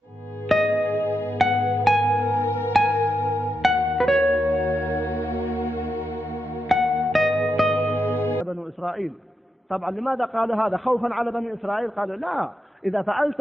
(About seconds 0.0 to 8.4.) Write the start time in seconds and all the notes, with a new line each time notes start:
0.05 G#2 D#3 B3 G#4
0.51 D#5
1.41 F#5
1.85 A#4 G#5
2.76 G#5
3.61 D#2 A#3 F#4 F#5
4.00 B4
4.08 C#5
6.71 F#5
7.12 G#2 B3 G#4 D#5
7.59 D#5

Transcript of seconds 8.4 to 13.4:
بنو إسرائيل. طبعا لماذا قالوا هذا؟ خوفا على بني إسرائيل؟ قالوا لا إذا فعلت